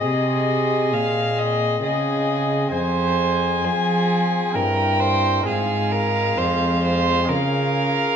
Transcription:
<<
  \new Staff \with { instrumentName = "Violin" } { \time 3/4 \key aes \major \tempo 4 = 66 ees''4 f''8 ees''8 ees''4 | \key f \minor aes''2 g''4 | f''2 f''4 | }
  \new Staff \with { instrumentName = "Violin" } { \time 3/4 \key aes \major aes'2 aes'4 | \key f \minor c''4 aes'4 bes'8 c''8 | aes'8 bes'8 c''8 c''8 bes'4 | }
  \new Staff \with { instrumentName = "Pipe organ" } { \time 3/4 \key aes \major <c' aes' ees''>2. | \key f \minor <c' aes' c''>2 <c' e' bes'>4 | <aes c' f' aes'>2 <des' f' aes'>4 | }
  \new Staff \with { instrumentName = "Pipe organ" } { \clef bass \time 3/4 \key aes \major c4 bes,4 des4 | \key f \minor f,4 f4 g,4 | aes,4 f,4 des4 | }
  \new Staff \with { instrumentName = "Cello" } { \clef bass \time 3/4 \key aes \major c4 bes,4 des4 | \key f \minor f,4 f4 g,4 | aes,4 f,4 des4 | }
>>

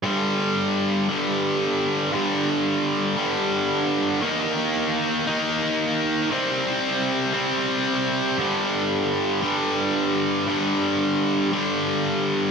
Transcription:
\new Staff \with { instrumentName = "Distorted electric guitar" } { \clef bass \time 6/8 \key g \minor \tempo 4. = 58 <g, d g>4. <g, d g>4. | <g, d g>4. <g, d g>4. | <ees bes ees'>4. <ees bes ees'>4. | <c g c'>4. <c g c'>4. |
<g, d g>4. <g, d g>4. | <g, d g>4. <g, d g>4. | }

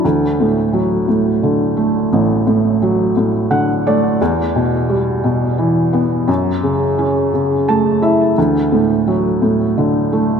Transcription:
\new Staff \with { instrumentName = "Felt piano" } { \clef bass \time 6/8 \key d \major \tempo 4. = 58 d,8 a,8 fis8 a,8 d8 a8 | a,,8 a,8 fis8 a,8 <d fis''>8 <a d''>8 | e,8 b,8 g8 b,8 e8 b8 | fis,8 cis8 cis'8 cis8 <a a''>8 <e' e''>8 |
d,8 a,8 fis8 a,8 d8 a8 | }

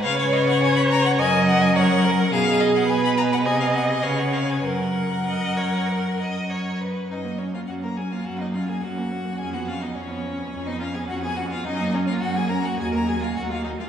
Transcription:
<<
  \new Staff \with { instrumentName = "Violin" } { \time 4/4 \key fis \major \tempo 4 = 105 eis''16 cis''16 dis''16 fis''16 gis''16 b''16 ais''16 fis''16 gis''8 fis''16 gis''16 fis''4 | eis''8 dis''16 fis''16 gis''16 b''16 ais''16 fis''16 gis''16 eis''16 fis''16 dis''16 eis''16 fis''16 eis''16 gis''16 | fis''2.~ fis''8 r8 | dis''8 cis''16 eis''16 fis''16 ais''16 gis''16 eis''16 fis''16 dis''16 eis''16 gis''16 fis''4 |
gis''16 fis''16 eis''16 dis''16 cis''4~ cis''16 dis''16 eis''16 gis''16 fis''16 gis''16 fis''16 eis''16 | dis''8 cis''16 eis''16 fis''16 gis''16 ais''16 fis''16 gis''16 ais''16 gis''16 eis''16 fis''16 eis''16 dis''16 eis''16 | }
  \new Staff \with { instrumentName = "Violin" } { \time 4/4 \key fis \major b'4 b'4 ais'4 ais'4 | gis'4 gis'4 gis'4 b'4 | ais'4 dis''8 cis''8 ais'8 dis''8 cis''8 b'8 | dis'8 cis'16 eis'16 fis'16 ais'16 gis'16 eis'16 fis'16 dis'16 eis'16 gis'16 fis'4 |
gis'16 fis'16 eis'16 dis'16 cis'4~ cis'16 dis'16 eis'16 gis'16 fis'16 gis'16 fis'16 eis'16 | dis'8 cis'16 eis'16 fis'16 gis'16 ais'16 fis'16 gis'16 ais'16 gis'16 eis'16 fis'16 eis'16 dis'16 eis'16 | }
  \new Staff \with { instrumentName = "Viola" } { \time 4/4 \key fis \major cis''2 dis''4 cis''8 ais'8 | gis'4 b'4 dis''4 cis''4 | ais'2.~ ais'8 r8 | cis'16 ais16 cis'16 ais16 cis'16 ais16 cis'16 ais16 cis'16 ais16 cis'16 ais16 cis'16 ais16 cis'16 ais16 |
cis'16 b16 cis'16 b16 cis'16 b16 cis'16 b16 cis'16 b16 cis'16 b16 cis'16 b16 cis'16 b16 | cis'16 ais16 cis'16 ais16 cis'16 ais16 cis'16 ais16 fis16 ais16 fis16 ais16 fis16 ais16 fis16 ais16 | }
  \new Staff \with { instrumentName = "Cello" } { \clef bass \time 4/4 \key fis \major cis2 fis,2 | b,2 bis,4 cis4 | fis,2.~ fis,8 r8 | fis,4 fis,4 fis,4 fis,4 |
eis,4 eis,4 eis,4 eis,4 | fis,4 fis,4 dis,4 dis,4 | }
>>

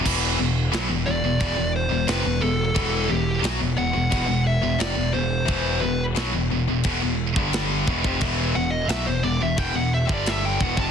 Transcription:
<<
  \new Staff \with { instrumentName = "Lead electric guitar" } { \time 4/4 \key e \minor \tempo 4 = 88 r4. d''4 c''8 b'8 a'8~ | a'8 g'8 r8 fis''4 e''8 d''8 c''8~ | c''8 b'8 r2. | r8 fis''16 dis''16 e''16 c''16 d''16 e''16 g''16 fis''16 e''16 d''16 e''16 g''16 fis''16 a''16 | }
  \new Staff \with { instrumentName = "Distorted electric guitar" } { \clef bass \time 4/4 \key e \minor <e, b, e>8 <e, b,>8 <b, fis>16 <e, b,>16 <e, b,>16 <e, b,>16 <e, b,>16 <e, b,>8 <e, b,>16 <f, c>16 <e, b,>16 <e, b,>8 | <e, b, e>8 <e, b,>8 <b, fis>16 <e, b,>16 <e, b,>16 <e, b,>16 <e, b,>16 <e, b,>8 <e, b,>16 <f, c>16 <e, b,>16 <e, b,>8 | <e, b, e>8 <e, b,>8 <b, fis>16 <e, b,>16 <e, b,>16 <e, b,>16 <e, b,>16 <e, b,>8 <g, d g>8. <e, b,>16 <f, c>16 | <e, b, e>8 <e, b,>8 <b, fis>16 <e, b,>16 <e, b,>16 <e, b,>16 <e, b,>16 <e, b,>8 <g, d g>8. <e, b,>16 <f, c>16 | }
  \new Staff \with { instrumentName = "Distorted electric guitar" } { \clef bass \time 4/4 \key e \minor <e, b, e>8 <e, b,>8 <b, fis>16 <e, b,>16 <e, b,>16 <e, b,>16 <e, b,>16 <e, b,>8 <e, b,>16 <f, c>16 <e, b,>16 <e, b,>8 | <e, b, e>8 <e, b,>8 <b, fis>16 <e, b,>16 <e, b,>16 <e, b,>16 <e, b,>16 <e, b,>8 <e, b,>16 <f, c>16 <e, b,>16 <e, b,>8 | <e, b, e>8 <e, b,>8 <b, fis>16 <e, b,>16 <e, b,>16 <e, b,>16 <e, b,>16 <e, b,>8 <g, d g>8. <e, b,>16 <f, c>16 | <e, b, e>8 <e, b,>8 <b, fis>16 <e, b,>16 <e, b,>16 <e, b,>16 <e, b,>16 <e, b,>8 <g, d g>8. <e, b,>16 <f, c>16 | }
  \new Staff \with { instrumentName = "Picked electric bass" } { \clef bass \time 4/4 \key e \minor e,,8 e,,8 b,,16 e,,16 e,,16 e,,16 r16 e,,8 e,,16 f,,16 e,,16 e,,8 | e,,8 e,,8 b,,16 e,,16 e,,16 e,,16 e,,16 e,,8 e,,16 f,,16 e,,16 e,,8 | e,,8 e,,8 r16 e,,16 e,,16 e,,16 e,,16 e,,8 g,,8. e,,16 f,,16 | e,,8 e,,8 b,,16 e,,16 e,,16 e,,16 e,,16 e,,8 g,,8. e,,16 f,,16 | }
  \new DrumStaff \with { instrumentName = "Drums" } \drummode { \time 4/4 <cymc bd>4 <cymc sn>4 <cymc bd>4 <cymc sn>4 | <cymc bd>4 <cymc sn>4 <cymc bd>4 <cymc sn>4 | <cymc bd>4 <cymc sn>4 <cymc bd>8. bd16 <cymc sn>8 bd16 bd16 | <cymc bd>4 <cymc sn>4 <cymc bd>8. bd16 <cymc sn>8 bd16 bd16 | }
>>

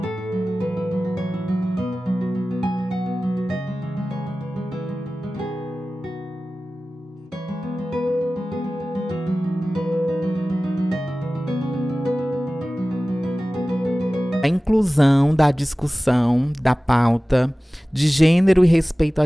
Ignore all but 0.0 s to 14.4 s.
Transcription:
\new Staff \with { instrumentName = "Nylon-string guitar" } { \time 3/4 \key b \mixolydian \tempo 4 = 101 << { a'4 b'4 cis''4 | dis''4. gis''8 fis''4 | dis''4 cis''4 e'4 | gis'4 fis'4. r8 |
cis''4 b'4 gis'4 | fis'4 b'4. r8 | dis''4 cis''4 b'4 | dis'4 e'16 fis'16 gis'16 b'16 a'16 b'16 cis''16 dis''16 | } \\ { a,16 e'16 fis16 fis'16 e16 e'16 fis16 fis'16 e16 e'16 fis16 fis'16 | b,16 b16 fis16 fis'16 fis16 b16 fis16 fis'16 fis16 b16 fis16 fis'16 | cis16 gis16 e16 gis16 e16 gis16 e16 gis16 e16 gis16 e16 gis16 | <b, dis b>2. |
e16 gis16 b16 gis16 b16 cis'16 b16 gis16 b16 gis16 b16 gis16 | e16 fis16 dis'16 fis16 dis'16 e'16 dis'16 fis16 dis'16 fis16 dis'16 fis16 | cis16 e'16 e16 e'16 b16 cis'16 b16 e'16 b16 e'16 b16 e16 | b,16 fis16 b16 fis16 b16 cis'16 b16 fis16 b16 fis16 b16 fis16 | } >> }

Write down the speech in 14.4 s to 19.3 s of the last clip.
a inclusão da discussão da pauta de gênero e respeito à